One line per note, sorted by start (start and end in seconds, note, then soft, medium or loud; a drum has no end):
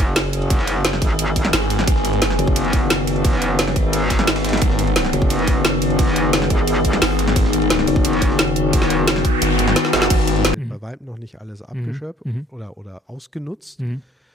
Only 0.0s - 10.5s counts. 0.00 1.00 F#1 loud
0.00 10.54 D#3 medium
0.00 10.54 B3 medium
0.00 1.86 G#4 medium
0.00 sub drop medium
0.16 snare loud
0.16 closed hi-hat loud
0.16 ride medium
0.33 closed hi-hat medium
0.33 ride medium
0.42 ride soft
0.50 kick loud
0.50 closed hi-hat medium
0.50 ride medium
0.59 snare medium
0.67 closed hi-hat medium
0.67 ride medium
0.85 snare loud
0.85 closed hi-hat loud
0.85 ride medium
0.93 snare soft
0.93 snare medium
1.02 1.52 G#1 loud
1.02 kick loud
1.02 closed hi-hat medium
1.02 ride medium
1.19 closed hi-hat loud
1.19 ride medium
1.36 kick medium
1.36 closed hi-hat medium
1.36 ride medium
1.45 snare medium
1.45 ride soft
1.53 1.86 G#1 loud
1.53 snare loud
1.53 closed hi-hat medium
1.53 open hi-hat medium
1.62 snare medium
1.70 snare soft
1.70 closed hi-hat medium
1.70 ride medium
1.79 snare medium
1.87 2.38 G#1 loud
1.87 4.61 C#4 medium
1.87 kick loud
1.87 closed hi-hat medium
1.87 ride medium
1.96 snare soft
2.05 closed hi-hat medium
2.05 ride medium
2.13 ride soft
2.22 snare loud
2.22 closed hi-hat medium
2.22 ride medium
2.30 snare soft
2.39 3.75 F#1 loud
2.39 closed hi-hat medium
2.39 ride medium
2.47 kick loud
2.56 closed hi-hat medium
2.56 ride medium
2.65 ride soft
2.73 kick loud
2.73 closed hi-hat medium
2.73 ride medium
2.90 snare loud
2.90 closed hi-hat medium
2.90 ride medium
3.07 closed hi-hat medium
3.07 ride medium
3.16 ride soft
3.24 kick loud
3.24 closed hi-hat medium
3.24 ride medium
3.33 snare medium
3.42 closed hi-hat medium
3.42 ride medium
3.59 snare loud
3.59 closed hi-hat medium
3.59 ride medium
3.67 snare soft
3.76 4.60 G#1 loud
3.76 kick loud
3.76 closed hi-hat medium
3.76 ride medium
3.93 closed hi-hat medium
3.93 ride medium
4.10 kick medium
4.10 snare loud
4.10 closed hi-hat medium
4.10 ride medium
4.19 snare medium
4.19 ride soft
4.27 snare loud
4.27 closed hi-hat medium
4.27 ride medium
4.36 snare loud
4.36 ride medium
4.44 snare medium
4.44 closed hi-hat medium
4.44 ride medium
4.49 snare medium
4.49 ride medium
4.53 snare medium
4.53 ride medium
4.57 snare medium
4.57 ride medium
4.62 5.12 G#1 loud
4.62 7.35 G#4 medium
4.62 kick loud
4.62 closed hi-hat medium
4.62 ride medium
4.70 snare soft
4.79 closed hi-hat medium
4.79 ride medium
4.87 ride soft
4.96 snare loud
4.96 closed hi-hat medium
4.96 ride medium
5.05 snare soft
5.13 6.49 F#1 loud
5.13 closed hi-hat medium
5.13 ride medium
5.22 kick loud
5.30 closed hi-hat medium
5.30 ride medium
5.39 ride soft
5.47 kick loud
5.47 closed hi-hat medium
5.47 ride medium
5.65 snare loud
5.65 closed hi-hat medium
5.65 ride medium
5.82 closed hi-hat medium
5.82 ride medium
5.90 ride soft
5.99 kick loud
5.99 closed hi-hat medium
5.99 ride medium
6.08 snare medium
6.16 closed hi-hat medium
6.16 ride medium
6.33 snare loud
6.33 closed hi-hat loud
6.33 ride medium
6.42 snare soft
6.50 7.00 G#1 loud
6.50 kick loud
6.50 closed hi-hat medium
6.50 ride medium
6.67 closed hi-hat loud
6.67 ride medium
6.85 kick medium
6.85 closed hi-hat medium
6.85 ride medium
6.93 snare medium
6.93 ride soft
7.02 7.35 G#1 medium
7.02 snare loud
7.02 closed hi-hat medium
7.02 open hi-hat medium
7.10 snare medium
7.19 snare soft
7.19 closed hi-hat medium
7.19 ride medium
7.28 snare medium
7.36 7.86 G#1 loud
7.36 10.09 F#4 medium
7.36 kick loud
7.36 closed hi-hat medium
7.36 ride medium
7.45 snare soft
7.53 closed hi-hat medium
7.53 ride medium
7.62 ride soft
7.70 snare loud
7.70 closed hi-hat medium
7.70 ride medium
7.79 snare soft
7.87 9.23 F#1 loud
7.87 closed hi-hat medium
7.87 ride medium
7.96 kick loud
8.05 closed hi-hat loud
8.05 ride medium
8.13 ride soft
8.22 kick loud
8.22 closed hi-hat medium
8.22 ride medium
8.30 snare soft
8.39 snare loud
8.39 closed hi-hat medium
8.39 ride medium
8.48 ride soft
8.56 closed hi-hat medium
8.73 kick loud
8.73 closed hi-hat loud
8.73 ride medium
8.73 noise sweep medium
8.82 snare soft
8.82 snare medium
8.90 closed hi-hat medium
8.90 ride medium
9.08 snare loud
9.08 closed hi-hat loud
9.08 ride medium
9.16 snare soft
9.25 kick loud
9.25 closed hi-hat medium
9.25 ride medium
9.42 9.75 G#1 loud
9.42 closed hi-hat loud
9.42 ride medium
9.59 closed hi-hat medium
9.59 ride medium
9.67 snare medium
9.67 ride soft
9.76 snare loud
9.76 closed hi-hat loud
9.76 ride medium
9.85 snare medium
9.93 10.09 G#1 medium
9.93 snare medium
9.93 snare loud
9.93 closed hi-hat medium
9.93 ride medium
10.02 snare medium
10.10 10.54 G#1 loud
10.10 10.54 G#4 medium
10.10 kick loud
10.10 closed hi-hat loud
10.10 crash medium
10.10 ride medium
10.19 snare soft
10.27 closed hi-hat medium
10.27 ride medium
10.36 ride soft
10.45 snare loud
10.45 closed hi-hat loud
10.45 ride medium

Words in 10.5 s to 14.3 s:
wird bei weitem noch nicht alles abgeschöpft oder, oder ausgenutzt. Mhm.